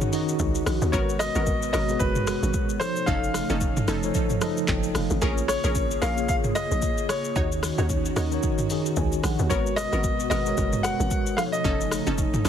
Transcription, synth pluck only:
0.93 B3 F#4 A#4
1.35 B3 F#4 A#4
1.73 B3 F#4 A#4
3.07 C#4 D#4 A4
3.50 C#4 D#4 A4
3.88 C#4 D#4 A4
5.22 C#4 G#4 A#4
5.64 C#4 G#4 A#4
6.02 C#4 G#4 A#4
7.36 D#4 F#4 C#5
7.78 D#4 F#4 C#5
8.16 D#4 F#4 C#5
9.50 B3 F#4 A#4
9.92 B3 F#4 A#4
10.30 B3 F#4 A#4
11.64 C#4 D#4 A4
12.07 C#4 D#4 A4
12.45 C#4

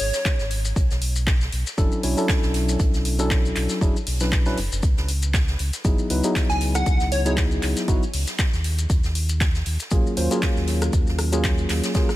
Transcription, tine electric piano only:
1.78 F#3 C#4 D4 E4 A4
2.03 F#3 C#4 D4 E4 C#5
2.17 F#3 C#4 D4 E4 A4
3.19 F#3 C#4 D4 E4 A4
3.81 F#3 C#4 D4 E4 G#4
4.21 F#3 C#4 D4 E4 B4
4.46 F#3 C#4 D4 E4 B4
5.84 F#3 B3 D#4 E4 G#4
6.10 F#3 B3 D#4 E4 B4
6.24 F#3 B3 D#4 E4 G#4
7.25 F#3 B3 D#4 E4 G#4
7.88 F#3 B3 D#4 E4 F#4
9.91 F#3 A#3 C#4 F4 G#4
10.17 F#3 A#3 C#4 F4 C5
10.31 F#3 A#3 C#4 F4 G#4
11.32 F#3 A#3 C#4 F4 G#4
11.95 F#3 A#3 C#4 F4 G#4

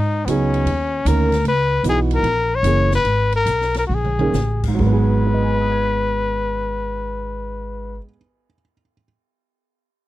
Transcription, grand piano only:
0.28 F#3 B3 D#4 G#4
1.06 D#3 A#3 C#4 A#4
1.85 E3 B3 D#4 F#4
2.64 E3 A#3 C#4 G#4
4.20 D#3 A#3 C#4 G#4
4.68 G#2
4.74 F#3
4.80 G#3
4.87 B3
4.93 G#4
5.27 B4
5.34 D#5
5.42 G#5
5.51 B5
5.61 D#6
5.72 G#6
5.84 B6

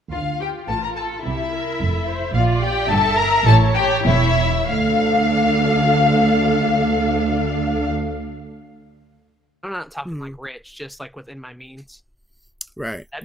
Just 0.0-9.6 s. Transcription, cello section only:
0.12 D3
0.68 A2
1.25 C3
1.80 F2
2.35 A#2
2.90 G2
3.47 A2
4.06 E2
4.69 D2

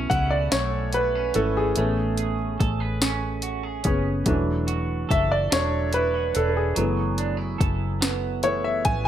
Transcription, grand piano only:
Already playing: E3 A3 C#4
0.10 F#5
0.31 D5
0.52 C#5
0.94 B4
1.35 E3 A3 C#4 A4
1.57 G#4
1.77 A3 B3 C#4
3.86 B3 C#4 G#4
4.27 F#3 A3 D4
5.11 E5
5.32 D5
5.52 F#3 A3 D4 C#5
5.94 B4
6.36 A4
6.49 A4
6.57 G#4
6.77 E3 F#3 A3 B3
8.43 E3 A3 B3 C#5
8.64 E5
8.85 G#5

